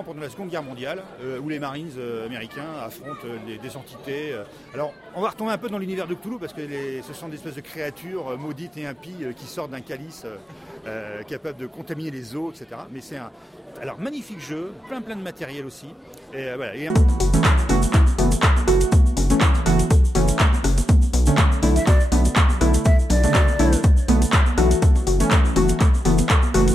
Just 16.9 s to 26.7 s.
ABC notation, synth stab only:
X:1
M:4/4
L:1/16
Q:"Swing 16ths" 1/4=122
K:Bm
V:1 name="Synth stab"
[E,A,F]3 [E,A,C]3 [E,A,F] z3 [E,A,B,] z3 [E,A,F]2- | [E,A,F]3 [E,A,C]3 [E,A,F] z3 [E,A,C]6 | z3 [D,A,C]3 [D,A,E] z3 [D,A,B,] z3 [D,A,E]2- | [D,A,E]3 [C,D,A,]3 [D,A,E] z3 [D,A,B,] z3 [E,A,F]2- |
[E,A,F]3 [E,A,C]3 [E,A,F] z3 [E,A,B,] z3 [E,A,F]2 |]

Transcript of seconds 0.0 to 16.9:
pendant la Seconde Guerre mondiale, euh, où les Marines euh, américains affrontent des, entités. Alors, on va retomber un peu dans l'univers de Cthulhu, parce que ce sont des espèces de créatures maudites et impies qui sortent d'un calice capable de contaminer les eaux, etc. Mais c'est un magnifique jeu, plein plein de matériel aussi, et